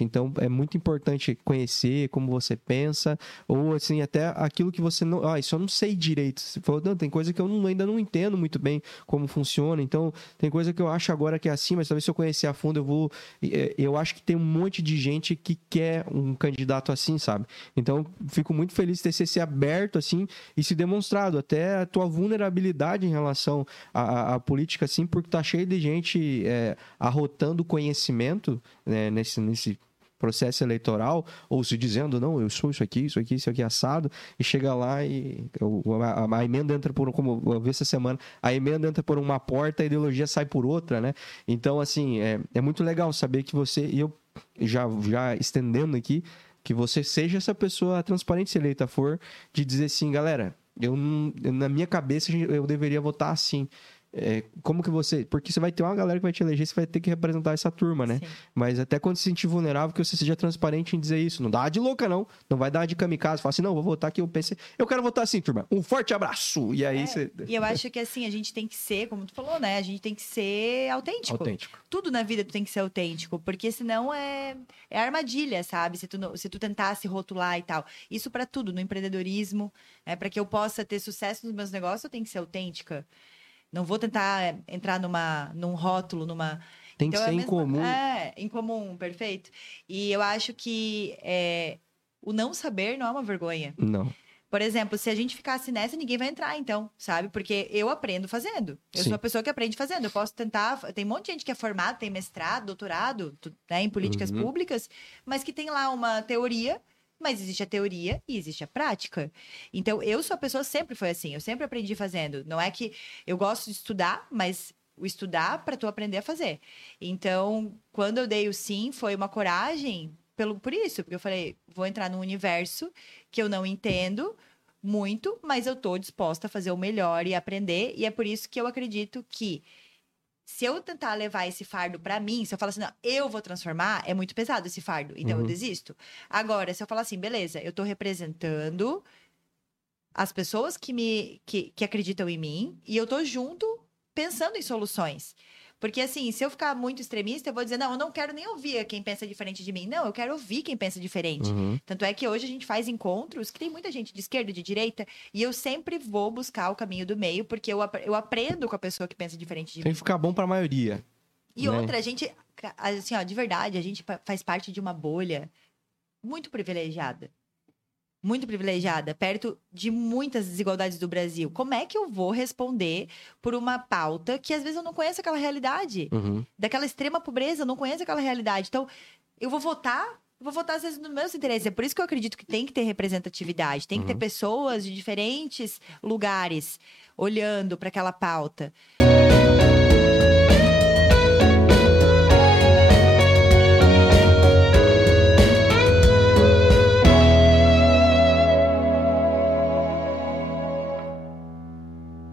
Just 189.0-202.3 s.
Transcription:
Already playing: B2 C#3 F#3 B3 D#4
189.00 B2 B3 C#4 D#4 F#4 C#5 D#5, floor tom, ride
189.30 B1 B4, kick, snare, ride
189.46 floor tom
189.59 B1 B3 C#4 D#4 F#4 A4 C#5, snare, ride
189.89 A1 A2 E3 A3 C#4 E4 A4, kick, ride
190.20 A1, floor tom, ride
190.50 A1 D#5, kick, snare, ride
190.66 ride
190.81 A1, ride
190.96 floor tom, ride
191.11 A1 B4, kick, ride
191.40 A2 C#4 E4 F#4 C#5, floor tom, ride
191.70 A1 B4, kick, snare, ride
191.86 floor tom
192.00 A1 C#4 E4 A4, ride
192.28 F#1 F#3 A#3 C#4 F#4 G#4 A#4 C#5 G#5, kick, ride
192.61 F#1, floor tom, ride
192.76 F#4 F#5
192.90 F#1 D#5, kick, snare, ride
193.19 F#1 C#5, ride
193.35 floor tom, ride
193.51 F#1 F#4 F#5, kick, ride
193.80 F#2 C#4 D#4 F#4 A#4 D#5, floor tom, ride
194.11 F#1 A#4, kick, snare, ride
194.27 floor tom
194.42 F#1 C#4 F#4 C#5, snare, ride
194.73 G#1 G#2 B2 E3 G#3 E4 G#4 B4 C#5, kick, ride
195.06 G#1, floor tom, ride
195.38 G#1 C#5, kick, snare, ride
195.55 ride
195.70 G#1 B4, ride
195.86 floor tom, ride
196.03 G#1, kick, ride
196.36 G#2 E4 G#4 C#5, floor tom, ride
196.70 G#1, kick, snare
197.02 E1 E2 B2 E3 G#3 B3 C#4 E4 G#4 C#5 E5, kick, crash
197.06 G#3 C#5

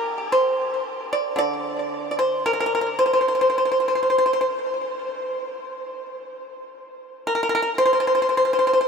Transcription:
Already playing: A#4
0.32 C5
1.13 D5
1.36 D3 D5
2.11 D5
2.19 C5
2.46 A#4
2.53 A#4
2.60 A#4
2.66 A#4
2.75 A#4
2.81 A#4
2.99 C5
3.06 C5
3.13 C5
3.21 C5
3.28 C5
3.35 C5
3.41 C5
3.50 C5
3.58 C5
3.65 C5
3.72 C5
3.80 C5
3.88 C5
3.95 C5
4.03 C5
4.10 C5
4.18 C5
4.26 C5
4.33 C5
4.41 C5
7.27 A#4
7.35 A#4
7.43 A#4
7.49 A#4
7.55 A#4
7.62 A#4
7.78 C5
7.86 C5
7.93 C5
8.00 C5
8.07 C5
8.15 C5
8.22 C5
8.29 C5
8.37 C5
8.45 C5
8.53 C5
8.59 C5
8.67 C5
8.73 C5
8.81 C5

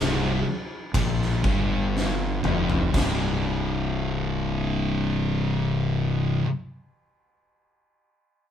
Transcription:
Already playing: C1 C2
0.94 A#1 A#2, kick, ride bell
1.22 snare
1.44 G1 G2, kick
1.97 snare
2.44 F1 F2, mid tom
2.69 floor tom
2.93 C1 C2 G2 C3, kick, snare, splash

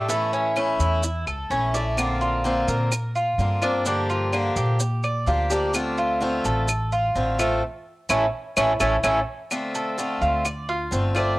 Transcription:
Already playing: A2
0.08 E3 A3 C#4 E4, maracas
0.33 C#4, maracas
0.56 E3 A3 C#4 E4, claves, maracas
0.79 E2 E4, maracas
1.03 muted steel-string acoustic guitar stroke, maracas
1.27 C#2 A4, claves, maracas
1.50 A#1 E3 A3 C#4 E4, maracas
1.74 A3 C#4 E4 D5, maracas
1.97 D3 A#3 C4 F4, claves, maracas
2.21 F4, maracas
2.44 D3 A#3 C4 F4, maracas
2.68 A#2 A#4, maracas
2.92 muted steel-string acoustic guitar stroke, claves, maracas
3.15 F4, maracas
3.38 G2 D3 A#3 C4 F4, maracas
3.62 A#3 C4 D4 F4, claves, maracas
3.85 D3 F3 A#3 D4 G4, maracas
4.10 F4, maracas
4.32 D3 F3 A#3 D4 G4, claves, maracas
4.56 A#2 G4, maracas
4.80 muted steel-string acoustic guitar stroke, maracas
5.03 D5, claves, maracas
5.26 D2 F3 A#3 D4 F4 G4, maracas
5.50 F3 A#3 D4 G4 D5, maracas
5.74 D3 A3 C4 F4, claves, maracas
5.97 F4, maracas
6.21 D3 A3 C4 F4, maracas
6.44 A1 A4, maracas
6.68 muted steel-string acoustic guitar stroke, claves, maracas
6.92 F4, maracas
7.15 A1 D3 A3 C4 F4, maracas
7.39 A3 C4 F4, claves, maracas
8.09 A1 E3 A3 C#4 E4 A4, claves, maracas
8.57 A1 E3 A3 C#4 E4 A4, claves, maracas
8.80 A1 E3 A3 C#4 E4 A4, claves, maracas
9.03 A1 E3 A3 C#4 E4 A4, claves, maracas
9.51 D3 A3 C4 F4, claves, maracas
9.75 A4, maracas
9.98 D3 A3 C4 F4, maracas
10.21 D2 F4, maracas
10.45 D5, muted steel-string acoustic guitar stroke, claves, maracas
10.69 F4
10.91 G1 D3 A3 C4 F4, maracas
11.15 A3 C4 F4 D5, claves, maracas

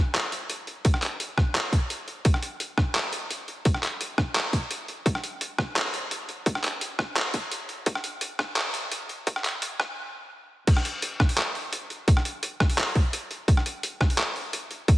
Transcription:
0.15 clap, closed hi-hat
0.32 closed hi-hat
0.50 closed hi-hat
0.67 closed hi-hat
0.85 kick, closed hi-hat
0.94 cross-stick
1.02 clap, closed hi-hat
1.20 closed hi-hat
1.38 kick, cross-stick
1.55 clap, closed hi-hat
1.73 kick, closed hi-hat
1.90 closed hi-hat
2.08 closed hi-hat
2.25 kick, closed hi-hat
2.34 cross-stick
2.43 closed hi-hat
2.60 closed hi-hat
2.78 kick, cross-stick
2.95 clap, closed hi-hat
3.13 closed hi-hat
3.31 closed hi-hat
3.48 closed hi-hat
3.65 kick, closed hi-hat
3.74 cross-stick
3.83 clap, closed hi-hat
4.01 closed hi-hat
4.18 kick, cross-stick
4.35 clap, closed hi-hat
4.53 kick, closed hi-hat
4.71 closed hi-hat
4.88 closed hi-hat
5.06 kick, closed hi-hat
5.15 cross-stick
5.24 closed hi-hat
5.41 closed hi-hat
5.58 kick, cross-stick
5.76 clap, closed hi-hat
5.94 closed hi-hat
6.11 closed hi-hat
6.29 closed hi-hat
6.46 kick, closed hi-hat
6.55 cross-stick
6.64 clap, closed hi-hat
6.81 closed hi-hat
6.99 kick, cross-stick
7.16 clap, closed hi-hat
7.34 kick, closed hi-hat
7.51 closed hi-hat
7.69 closed hi-hat
7.86 kick, closed hi-hat
7.95 cross-stick
8.04 closed hi-hat
8.21 closed hi-hat
8.39 kick, cross-stick
8.56 clap, closed hi-hat
8.74 closed hi-hat
8.92 closed hi-hat
9.09 closed hi-hat
9.27 kick, closed hi-hat
9.36 cross-stick
9.44 clap, closed hi-hat
9.62 closed hi-hat
9.80 kick, cross-stick
10.67 kick, closed hi-hat, crash
10.77 cross-stick
10.85 closed hi-hat
11.02 closed hi-hat
11.20 kick, cross-stick
11.29 open hi-hat
11.38 clap, closed hi-hat
11.55 open hi-hat
11.73 closed hi-hat
11.90 closed hi-hat
12.08 kick, closed hi-hat
12.17 cross-stick
12.25 closed hi-hat
12.43 closed hi-hat
12.60 kick, cross-stick
12.70 open hi-hat
12.78 clap, closed hi-hat
12.87 open hi-hat
12.95 kick, open hi-hat
13.13 closed hi-hat
13.31 closed hi-hat
13.48 kick, closed hi-hat
13.57 cross-stick
13.66 closed hi-hat
13.83 closed hi-hat
14.01 kick, cross-stick
14.10 open hi-hat
14.18 clap, closed hi-hat
14.36 open hi-hat
14.53 closed hi-hat
14.71 closed hi-hat
14.88 kick, closed hi-hat

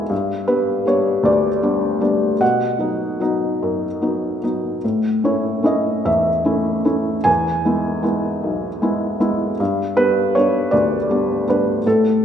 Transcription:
Already playing: B1 G#3 B3 E4 F#5 G#5
0.09 G2
0.48 G3 B3 D4 B4
0.85 G3 B3 D4 C#5
1.23 D2 D5
1.62 G3 B3 D4
2.01 G3 B3 D4
2.41 B2 F#5
2.79 F#3 B3 D#4
3.20 F#3 B3 D#4
3.63 F#2
4.02 F#3 B3 D#4
4.43 F#3 B3 D#4
4.84 A2
5.24 A3 C#4 E4 C#5
5.63 A3 C#4 E4 D#5
6.05 E2 E5
6.45 A3 C#4 E4
6.84 A3 C#4 E4
7.24 E2 G#5
7.65 G#3 B3 E4
8.03 G#3 B3 E4
8.44 B1
8.82 G#3 B3 E4
9.20 G#3 B3 E4
9.60 G2
9.96 G3 B3 D4 B4
10.35 G3 B3 D4 C#5
10.71 D2 D5
11.10 G3 B3 D4
11.47 G3 B3 D4 B4
11.86 A2 A4

